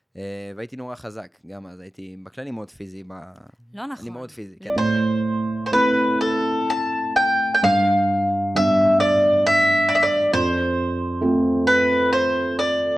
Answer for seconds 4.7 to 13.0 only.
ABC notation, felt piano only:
X:1
M:3/4
L:1/8
Q:1/4=66
K:Gmix
V:1 name="Felt piano"
A,,2 [A,CE]4 | G,,2 [G,B,D]4 | F,,2 [A,CF]4 |]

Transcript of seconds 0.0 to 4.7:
והייתי נורא חזק, גם אז הייתי בכללי מאוד פיזי. ב... לא נכון. אני מאוד פיזי, כן.